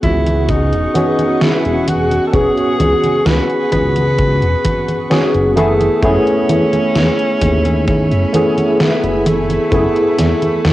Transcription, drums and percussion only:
0.03 kick, closed hi-hat, high conga
0.27 closed hi-hat, high conga
0.49 kick, closed hi-hat, high conga
0.73 closed hi-hat
0.95 closed hi-hat, high conga
1.19 closed hi-hat, high conga
1.41 snare, closed hi-hat, high conga
1.65 closed hi-hat
1.88 closed hi-hat, high conga
2.11 closed hi-hat, high conga
2.33 kick, closed hi-hat, high conga
2.57 closed hi-hat
2.80 closed hi-hat, high conga
3.04 closed hi-hat, high conga
3.26 snare, closed hi-hat, high conga
3.50 closed hi-hat
3.72 kick, closed hi-hat, high conga
3.96 closed hi-hat, high conga
4.18 kick, closed hi-hat, high conga
4.42 closed hi-hat
4.65 kick, closed hi-hat, high conga
4.88 closed hi-hat, high conga
5.11 snare, closed hi-hat, high conga
5.35 closed hi-hat
5.57 closed hi-hat, high conga
5.81 closed hi-hat, high conga
6.03 kick, closed hi-hat, high conga
6.27 closed hi-hat
6.49 closed hi-hat, high conga
6.73 closed hi-hat, high conga
6.95 snare, closed hi-hat, high conga
7.19 closed hi-hat
7.41 kick, closed hi-hat, high conga
7.65 closed hi-hat, high conga
7.88 kick, closed hi-hat, high conga
8.11 closed hi-hat
8.34 closed hi-hat, high conga
8.58 closed hi-hat, high conga
8.80 snare, closed hi-hat, high conga
9.04 closed hi-hat
9.26 closed hi-hat, high conga
9.50 closed hi-hat, high conga
9.72 kick, closed hi-hat, high conga
9.96 closed hi-hat
10.19 snare, closed hi-hat, high conga
10.42 closed hi-hat, high conga
10.65 snare, closed hi-hat, high conga

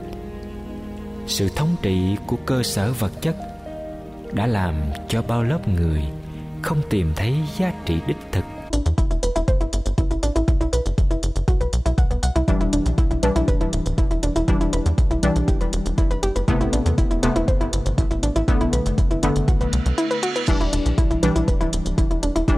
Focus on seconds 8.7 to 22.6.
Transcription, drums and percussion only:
8.73 closed hi-hat
8.86 closed hi-hat
8.98 kick, closed hi-hat
9.11 closed hi-hat
9.23 closed hi-hat
9.36 closed hi-hat
9.48 kick, closed hi-hat
9.61 closed hi-hat
9.73 closed hi-hat
9.86 closed hi-hat
9.98 kick, closed hi-hat
10.11 closed hi-hat
10.23 closed hi-hat
10.36 closed hi-hat
10.48 kick, closed hi-hat
10.61 closed hi-hat
10.73 closed hi-hat
10.86 closed hi-hat
10.98 kick, closed hi-hat
11.11 closed hi-hat
11.23 closed hi-hat
11.36 closed hi-hat
11.48 kick, closed hi-hat
11.61 closed hi-hat
11.73 closed hi-hat
11.86 closed hi-hat
11.98 kick, closed hi-hat
12.11 closed hi-hat
12.23 closed hi-hat
12.36 closed hi-hat
12.48 kick, closed hi-hat
12.61 closed hi-hat
12.73 closed hi-hat
12.86 closed hi-hat
12.98 kick, closed hi-hat
13.11 closed hi-hat
13.23 closed hi-hat
13.36 closed hi-hat
13.48 kick, closed hi-hat
13.61 closed hi-hat
13.73 closed hi-hat
13.86 closed hi-hat
13.98 kick, closed hi-hat
14.11 closed hi-hat
14.23 closed hi-hat
14.36 closed hi-hat
14.48 kick, closed hi-hat
14.61 closed hi-hat
14.73 closed hi-hat
14.86 closed hi-hat
14.98 kick, closed hi-hat
15.11 closed hi-hat
15.23 closed hi-hat
15.36 closed hi-hat
15.48 kick, closed hi-hat
15.61 closed hi-hat
15.73 closed hi-hat
15.86 closed hi-hat
15.98 kick, closed hi-hat
16.11 closed hi-hat
16.23 closed hi-hat
16.36 closed hi-hat
16.48 kick, closed hi-hat
16.61 closed hi-hat
16.73 closed hi-hat
16.86 closed hi-hat
16.98 kick, closed hi-hat
17.11 closed hi-hat
17.23 closed hi-hat
17.36 closed hi-hat
17.48 kick, closed hi-hat
17.61 closed hi-hat
17.73 closed hi-hat
17.86 closed hi-hat
17.98 kick, closed hi-hat
18.11 closed hi-hat
18.23 closed hi-hat
18.36 closed hi-hat
18.48 kick, closed hi-hat
18.61 closed hi-hat
18.73 closed hi-hat
18.86 closed hi-hat
18.98 kick, closed hi-hat
19.11 closed hi-hat
19.23 closed hi-hat
19.36 closed hi-hat
19.48 kick, closed hi-hat
19.61 closed hi-hat
19.73 closed hi-hat
19.86 closed hi-hat
19.98 closed hi-hat
20.11 closed hi-hat
20.23 closed hi-hat
20.36 closed hi-hat
20.48 kick, closed hi-hat, crash
20.61 closed hi-hat
20.73 closed hi-hat
20.86 closed hi-hat
20.98 kick, closed hi-hat
21.11 closed hi-hat
21.23 closed hi-hat
21.36 closed hi-hat
21.48 kick, closed hi-hat
21.61 closed hi-hat
21.73 closed hi-hat
21.86 closed hi-hat
21.98 kick, closed hi-hat
22.11 closed hi-hat
22.23 closed hi-hat
22.36 closed hi-hat
22.48 kick, closed hi-hat

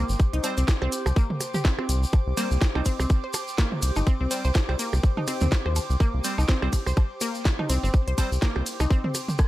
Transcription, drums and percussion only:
0.09 shaker
0.20 kick, shaker
0.33 closed hi-hat
0.44 closed hi-hat, percussion blips, shaker
0.57 closed hi-hat, shaker
0.68 kick, snare, shaker
0.82 percussion blips
0.92 closed hi-hat, shaker
1.06 percussion blips, shaker
1.16 kick, shaker
1.30 mid tom
1.40 closed hi-hat, percussion blips, shaker
1.54 mid tom, shaker
1.65 kick, snare, percussion blips, shaker
1.79 percussion blips
1.89 closed hi-hat, shaker
2.03 shaker
2.12 kick, percussion blips, shaker
2.37 closed hi-hat, ride, shaker
2.51 shaker
2.62 kick, snare, shaker
2.75 percussion blips
2.85 kick, closed hi-hat, ride, shaker
3.00 percussion blips, shaker
3.10 kick, shaker
3.33 closed hi-hat, ride, percussion blips, shaker
3.48 shaker
3.58 kick, snare, shaker
3.72 mid tom
3.82 closed hi-hat, ride, shaker
3.96 percussion blips, shaker
4.07 kick, shaker
4.31 closed hi-hat, ride, shaker
4.44 shaker
4.55 kick, snare, percussion blips, shaker
4.69 percussion blips
4.79 closed hi-hat, ride, shaker
4.93 percussion blips, shaker
5.03 kick, shaker
5.17 mid tom, percussion blips
5.27 closed hi-hat, ride, percussion blips, shaker
5.41 mid tom, shaker
5.51 kick, snare, shaker
5.66 percussion blips
5.76 closed hi-hat, ride, percussion blips, shaker
5.90 shaker
6.00 kick, shaker
6.24 closed hi-hat, ride, shaker
6.38 percussion blips, shaker
6.48 kick, snare, shaker
6.62 percussion blips
6.73 kick, closed hi-hat, ride, shaker
6.86 percussion blips, shaker
6.97 kick, percussion blips, shaker
7.21 closed hi-hat, ride, percussion blips, shaker
7.35 shaker
7.45 kick, snare, shaker
7.59 mid tom, percussion blips
7.70 closed hi-hat, ride, shaker
7.84 shaker
7.94 kick, shaker
8.08 closed hi-hat
8.18 kick, closed hi-hat, ride, percussion blips, shaker
8.32 shaker
8.42 kick, snare, shaker
8.56 percussion blips
8.66 closed hi-hat, ride, shaker
8.80 percussion blips, shaker
8.90 kick, shaker
9.04 mid tom
9.15 closed hi-hat, ride, percussion blips, shaker
9.28 mid tom, shaker
9.38 kick, cross-stick, percussion blips, shaker

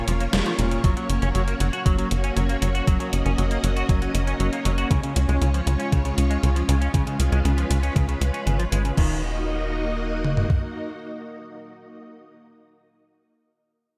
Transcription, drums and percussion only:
0.08 closed hi-hat
0.20 closed hi-hat
0.33 snare, closed hi-hat
0.46 closed hi-hat
0.59 closed hi-hat
0.71 closed hi-hat
0.84 kick, closed hi-hat
0.97 closed hi-hat
1.10 closed hi-hat
1.22 closed hi-hat
1.35 closed hi-hat
1.48 closed hi-hat
1.60 closed hi-hat
1.73 closed hi-hat
1.86 kick, closed hi-hat
1.99 closed hi-hat
2.11 closed hi-hat
2.24 closed hi-hat
2.37 closed hi-hat
2.49 closed hi-hat
2.62 closed hi-hat
2.75 closed hi-hat
2.87 kick, closed hi-hat
3.00 closed hi-hat
3.13 closed hi-hat
3.26 closed hi-hat
3.38 closed hi-hat
3.51 closed hi-hat
3.64 closed hi-hat
3.77 closed hi-hat
3.89 kick, closed hi-hat
4.02 closed hi-hat
4.15 closed hi-hat
4.27 closed hi-hat
4.40 closed hi-hat
4.53 closed hi-hat
4.65 closed hi-hat
4.78 closed hi-hat
4.91 kick, closed hi-hat
5.03 closed hi-hat
5.16 closed hi-hat
5.29 closed hi-hat
5.42 closed hi-hat
5.54 closed hi-hat
5.67 closed hi-hat
5.80 closed hi-hat
5.92 kick, closed hi-hat
6.05 closed hi-hat
6.18 closed hi-hat
6.31 closed hi-hat
6.43 closed hi-hat
6.56 closed hi-hat
6.69 closed hi-hat
6.82 closed hi-hat
6.94 kick, closed hi-hat
7.07 closed hi-hat
7.20 closed hi-hat
7.32 closed hi-hat
7.45 closed hi-hat
7.58 closed hi-hat
7.71 closed hi-hat
7.83 closed hi-hat
7.96 kick, closed hi-hat
8.09 closed hi-hat
8.21 closed hi-hat
8.34 closed hi-hat
8.47 closed hi-hat
8.60 closed hi-hat
8.72 closed hi-hat
8.85 closed hi-hat
8.97 kick, crash
10.24 mid tom
10.37 floor tom
10.50 kick

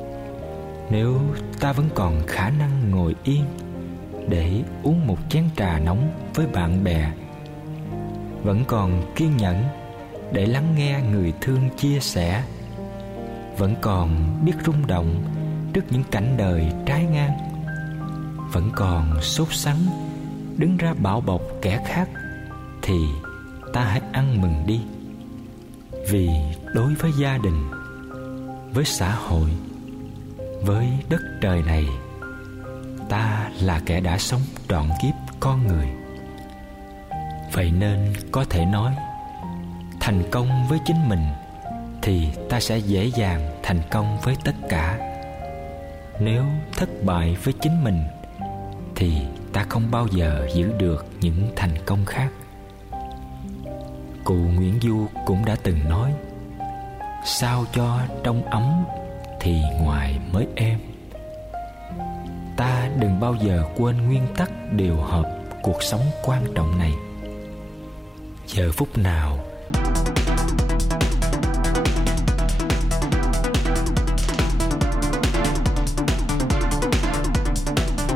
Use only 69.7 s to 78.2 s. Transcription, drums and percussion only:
69.74 kick, closed hi-hat
69.85 closed hi-hat, mid tom
69.95 closed hi-hat, open hi-hat
70.06 closed hi-hat, mid tom
70.16 kick, snare, closed hi-hat, open hi-hat
70.27 snare, closed hi-hat, mid tom
70.37 closed hi-hat, open hi-hat
70.48 closed hi-hat, mid tom
70.59 kick, closed hi-hat
70.69 closed hi-hat, mid tom
70.80 closed hi-hat, open hi-hat
70.90 closed hi-hat, mid tom
71.01 kick, snare, closed hi-hat, open hi-hat
71.12 closed hi-hat, mid tom
71.22 snare, closed hi-hat, open hi-hat
71.33 closed hi-hat, mid tom
71.43 kick, closed hi-hat
71.54 closed hi-hat, mid tom
71.64 closed hi-hat, open hi-hat
71.75 closed hi-hat, mid tom
71.85 kick, snare, closed hi-hat
71.96 snare, closed hi-hat, mid tom
72.07 snare, closed hi-hat, open hi-hat
72.17 closed hi-hat, mid tom
72.28 kick, closed hi-hat
72.38 snare, closed hi-hat, mid tom
72.49 snare, closed hi-hat, open hi-hat
72.60 snare, closed hi-hat, mid tom
72.70 kick, snare, closed hi-hat
72.81 closed hi-hat, mid tom
72.91 closed hi-hat, open hi-hat
73.02 snare, closed hi-hat, mid tom
73.12 kick, closed hi-hat
73.23 closed hi-hat, mid tom
73.33 closed hi-hat, open hi-hat
73.44 closed hi-hat, mid tom
73.54 kick, snare, closed hi-hat, open hi-hat
73.65 snare, closed hi-hat, mid tom
73.76 closed hi-hat, open hi-hat
73.86 closed hi-hat, mid tom
73.97 kick, closed hi-hat
74.07 closed hi-hat, mid tom
74.18 snare, closed hi-hat, open hi-hat
74.23 snare, closed hi-hat
74.29 snare, closed hi-hat, mid tom
74.34 snare, closed hi-hat
74.39 kick, snare, closed hi-hat, open hi-hat
74.50 closed hi-hat, mid tom
74.60 snare, closed hi-hat, open hi-hat
74.71 closed hi-hat, mid tom
74.81 kick, closed hi-hat
74.92 closed hi-hat, mid tom
75.02 closed hi-hat, open hi-hat
75.13 closed hi-hat, mid tom
75.23 kick, snare, closed hi-hat
75.34 snare, closed hi-hat, mid tom
75.45 snare, closed hi-hat, open hi-hat
75.55 closed hi-hat, mid tom
75.66 kick, closed hi-hat
75.76 snare, closed hi-hat, mid tom
75.87 closed hi-hat, open hi-hat
75.98 closed hi-hat, mid tom
76.08 kick, snare, closed hi-hat
76.19 closed hi-hat, mid tom
76.29 snare, closed hi-hat, open hi-hat
76.40 closed hi-hat, mid tom
76.50 kick, closed hi-hat
76.61 closed hi-hat, mid tom
76.71 closed hi-hat, open hi-hat
76.82 closed hi-hat, mid tom
76.92 kick, snare, closed hi-hat, open hi-hat
77.03 snare, closed hi-hat, mid tom
77.14 closed hi-hat, open hi-hat
77.24 closed hi-hat, mid tom
77.35 kick, closed hi-hat
77.45 closed hi-hat, mid tom
77.56 closed hi-hat, open hi-hat
77.67 closed hi-hat, mid tom
77.77 kick, snare, closed hi-hat, open hi-hat
77.88 closed hi-hat, mid tom
77.98 snare, closed hi-hat, open hi-hat
78.09 closed hi-hat, mid tom

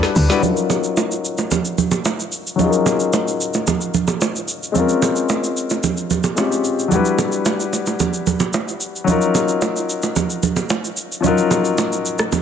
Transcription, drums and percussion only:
0.03 cross-stick, snare, shaker
0.16 open hi-hat, shaker
0.30 snare, shaker
0.43 low conga, shaker
0.57 shaker
0.70 low bongo, shaker
0.84 shaker
0.97 high bongo, shaker
1.12 shaker
1.25 shaker
1.38 high bongo, shaker
1.51 low bongo, low conga, shaker
1.65 shaker
1.78 low conga, shaker
1.91 low bongo, shaker
2.05 high bongo, shaker
2.20 shaker
2.32 shaker
2.47 shaker
2.59 low conga, shaker
2.73 shaker
2.86 low bongo, shaker
3.00 shaker
3.13 high bongo, shaker
3.28 shaker
3.41 shaker
3.54 high bongo, shaker
3.67 low bongo, low conga, shaker
3.81 shaker
3.94 low conga, shaker
4.08 low bongo, shaker
4.21 high bongo, shaker
4.36 shaker
4.48 shaker
4.63 shaker
4.75 low conga, shaker
4.89 shaker
5.02 low bongo, shaker
5.16 shaker
5.29 high bongo, shaker
5.44 shaker
5.57 shaker
5.70 high bongo, shaker
5.83 low bongo, low conga, shaker
5.97 shaker
6.11 low conga, shaker
6.24 low bongo, shaker
6.37 high bongo, shaker
6.52 shaker
6.64 shaker
6.79 shaker
6.92 low conga, shaker
7.05 shaker
7.18 low bongo, shaker
7.32 shaker
7.46 high bongo, shaker
7.60 shaker
7.73 high bongo, shaker
7.86 high bongo, shaker
8.00 low bongo, low conga, shaker
8.14 shaker
8.27 low conga, shaker
8.40 low bongo, shaker
8.54 high bongo, shaker
8.68 shaker
8.81 shaker
8.96 shaker
9.08 low conga, shaker
9.22 shaker
9.35 low bongo, shaker
9.48 shaker
9.62 high bongo, shaker
9.77 shaker
9.90 shaker
10.03 high bongo, shaker
10.16 low bongo, low conga, shaker
10.30 shaker
10.43 low conga, shaker
10.56 low bongo, shaker
10.70 high bongo, shaker
10.85 shaker
10.97 shaker
11.12 shaker
11.24 low conga, shaker
11.38 shaker
11.51 low bongo, shaker
11.65 shaker
11.78 high bongo, shaker
11.93 shaker
12.06 shaker
12.19 cross-stick, high bongo, shaker
12.32 low bongo, low conga, shaker

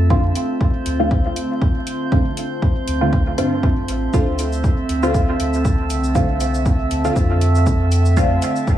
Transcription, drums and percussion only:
0.10 kick
0.35 closed hi-hat
0.61 kick
0.86 closed hi-hat
1.11 kick
1.36 closed hi-hat
1.62 kick
1.87 closed hi-hat
2.12 kick
2.37 closed hi-hat
2.62 kick
2.88 closed hi-hat
3.13 kick
3.38 closed hi-hat
3.63 kick
3.88 closed hi-hat
4.14 kick, shaker
4.39 closed hi-hat, shaker
4.53 shaker
4.64 kick, shaker
4.89 closed hi-hat
5.03 shaker
5.14 kick, shaker
5.40 closed hi-hat
5.53 shaker
5.65 kick, shaker
5.90 closed hi-hat, shaker
6.04 shaker
6.15 kick, shaker
6.41 closed hi-hat, shaker
6.54 shaker
6.66 kick, shaker
6.91 closed hi-hat, shaker
7.05 shaker
7.16 kick, shaker
7.41 closed hi-hat, shaker
7.55 shaker
7.67 kick, shaker
7.92 closed hi-hat, shaker
8.05 shaker
8.17 kick, shaker
8.42 closed hi-hat, shaker
8.56 shaker
8.67 kick, shaker

